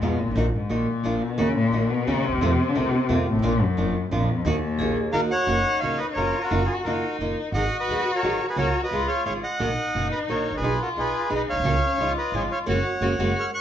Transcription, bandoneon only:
5.12 A#4 F5
5.31 C#5 F#5
5.80 C#5 F5
5.97 B4 D#5
6.13 A#4 C#5
6.41 F#4 A#4
6.66 F4 G#4
6.84 F#4 A#4
7.53 D#5 F#5
7.79 B4 D#5
8.15 A#4 C#5
8.49 G#4 B4
8.58 A#4 C#5
8.84 B4 D#5
9.07 C#5 F5
9.25 C#5 F5
9.43 D#5 F#5
10.11 B4 D#5
10.30 A#4 C#5
10.57 G#4 B4
10.82 F#4 A#4
10.99 G#4 B4
11.36 B4 D#5
11.49 C#5 F5
12.18 B4 D#5
12.35 G#4 C#5
12.51 C#5 F5
12.68 C#5 F#5
13.39 C#6 F6
13.54 C#6 F#6

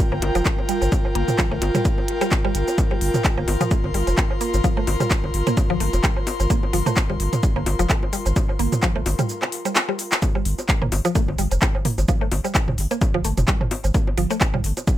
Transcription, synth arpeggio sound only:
0.12 A#3
0.35 F3
0.45 A3
0.69 G3
1.15 A#3
1.38 F3
1.51 A3
1.75 G3
2.21 G3
2.45 G3
2.91 G3
3.38 A#3
3.61 F3
3.71 A3
3.94 G3
4.41 A#3
4.64 F3
4.77 A3
5.00 G3
5.47 A#3
5.70 F3
5.80 A3
6.04 G3
6.50 A#3
6.73 F3
6.86 A3
7.10 G3
7.56 A#3
7.79 F3
7.89 A3
8.13 G3
8.59 A#3
8.83 F3
8.96 A3
9.19 G3
9.65 G3
9.89 G3
10.35 G3
10.82 A#3
11.05 F3
11.15 A3
11.38 G3
11.85 A#3
12.08 F3
12.21 A3
12.44 G3
12.91 A#3
13.14 F3
13.25 A3
13.48 G3
13.94 A#3
14.18 F3
14.30 A3
14.54 G3

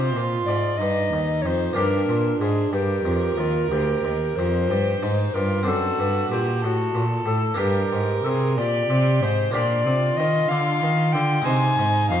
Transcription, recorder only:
Already playing: C5
0.46 D5
0.77 D#5
1.42 C#5
1.47 C5
1.76 A#4
2.40 G#4
2.72 G4
3.37 F4
3.70 G4
4.36 C5
5.34 A#4
5.67 A4
6.31 G4
6.62 G4
6.66 F#4
7.26 A4
7.59 G4
8.24 A4
8.29 G#4
8.57 D5
9.23 C5
9.54 D5
10.17 D#5
10.49 F5
11.13 G5
11.45 G#5
12.09 F5

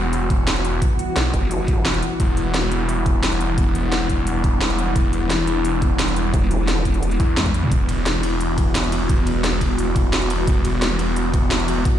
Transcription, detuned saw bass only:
Already playing: E1
1.16 B1
1.85 E1
2.20 E1
3.58 E1
4.96 E1
7.20 E2
7.72 E1
9.10 E1
10.47 E1

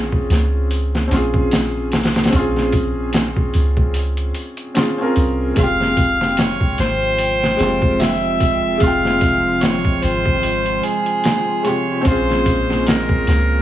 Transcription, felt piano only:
Already playing: C4 C#4 F4 G#4
1.08 C4 C#4
1.14 F4 G#4
2.29 C4 C#4
2.36 F4 G#4
4.75 C4 C#4 F4
4.79 G#4
4.98 C4 C#4 F4
5.02 A#4
5.54 C3 G#3
5.60 F4 G4
7.57 G#3 C4
7.63 F4 G4
8.78 C3 G#3
8.84 F4 G5
11.63 C3 G#3 F4
11.68 G4
12.01 C4 C#4
12.07 F4 G#4

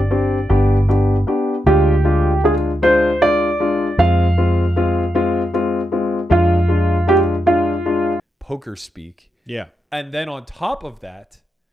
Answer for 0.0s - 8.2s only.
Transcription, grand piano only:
Already playing: D5
1.67 G4
2.45 G#4
2.83 C5
3.22 D5
3.99 F5
6.32 F4
7.09 G4
7.47 F4

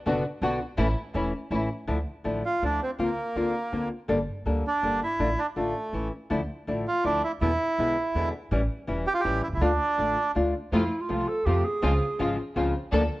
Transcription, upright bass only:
0.06 F#1
0.42 B1
0.78 A1
1.15 E1
1.51 A1
1.89 D2
2.25 A1
2.62 D2
2.99 D2
3.36 D2
3.73 D2
4.09 G1
4.46 D2
4.83 G1
5.19 A1
5.57 A1
5.93 A1
6.31 D2
6.68 A1
7.05 D2
7.41 E2
7.78 B1
8.15 E2
8.51 A1
8.88 E1
9.25 A1
9.48 B1
9.53 C2
9.57 C#2
9.61 D2
9.99 A1
10.36 D2
10.72 F2
11.10 C2
11.46 F2
11.83 C#2
12.20 G#1
12.56 C#2
12.92 D2

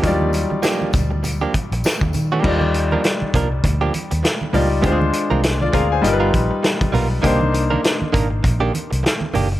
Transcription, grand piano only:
0.02 F#3 D#4 F4
0.07 G3 D5
2.42 G3 D#4 F4
2.48 D5
4.53 G3 D#4 F4 D5
4.81 G#3 D4 F4
4.86 C5
5.62 F4 D5
5.74 G#4 F5
5.92 C5 G#5
6.02 G3 D#4 F4
6.07 A#4
6.13 B4
7.21 A#3 D4 D#4
7.26 C5

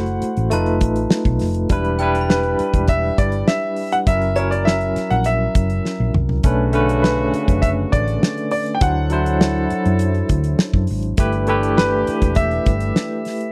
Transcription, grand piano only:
Already playing: F#5
2.30 B4
2.89 E5
3.18 D5
3.48 E5
3.93 F#5
4.07 E5
4.36 C#5
4.51 D5
4.65 E5
5.11 F#5
5.26 E5
7.02 B4
7.62 E5
7.92 D5
8.51 D5
8.75 G5
8.82 F#5
11.77 B4
12.36 E5

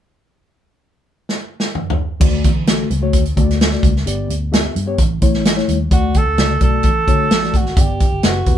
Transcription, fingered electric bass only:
2.21 D2
2.45 A1
2.90 C#2
3.14 D2
3.37 D2
3.83 C#2
4.06 G1
4.28 D2
4.75 G2
4.98 A1
5.22 A1
5.68 D#2
5.92 D2
6.27 D2
6.38 C#2
6.61 B1
6.84 A1
7.08 D3
7.32 A1
7.54 G#1
7.77 G1
8.12 G1
8.24 F#1
8.47 E1

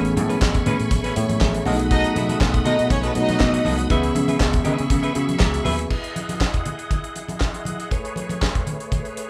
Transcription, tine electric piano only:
Already playing: E3 A3 B3 C#4 G#4
1.16 C#5 E5
1.41 G#4 E5
1.65 F#3 A3 B3 D4 A4 F#5
1.72 D#4
3.15 F#3 A3 B3 D#4 E4
3.22 F#4
3.89 E3 G#3 B3 C#4 G#4
5.15 F#4
5.41 G#4
5.65 B4

